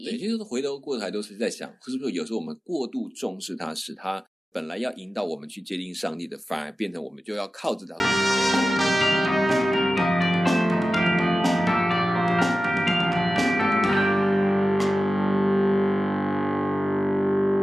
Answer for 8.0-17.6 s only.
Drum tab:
CC |----------------|----------------|----------------|x---------------|
SD |----o-------o---|----o-------o---|----o-------o---|--------r-------|
T1 |----------------|----------------|--------------o-|----------------|
T2 |------oo-oo-----|------oo-oo-----|------oo-oo-----|----------------|
FT |o--o--ooooo--oo-|o-oo--oooo---oo-|o--o--ooooo--o-o|----------------|
BD |o-------o-o-o---|o-------o-o---o-|--------o-o-o---|o---------------|

CC |----------------|
SD |----------------|
T1 |----------------|
T2 |----------------|
FT |----------------|
BD |----------------|